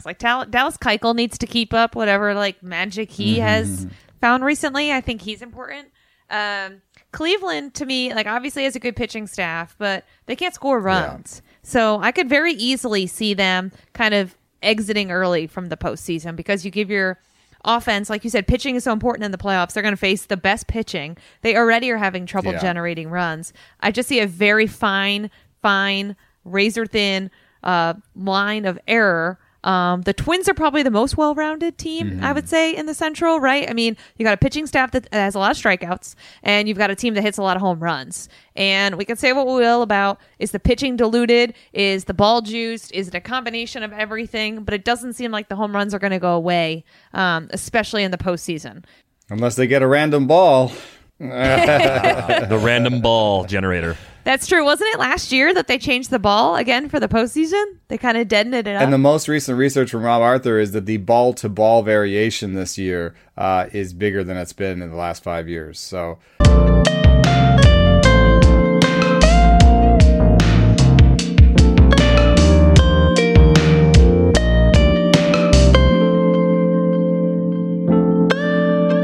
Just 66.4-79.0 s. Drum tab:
HH |x-x---x-x-x-x-o-|x-x---x-x-x-x-o-|x-x---x-x-x-x-o-|----------------|
SD |----o-------or--|----o-------or--|----o-------or--|----------------|
BD |o--o--o---o-----|o-o----o-ooo----|o--o--o---o-----|----------------|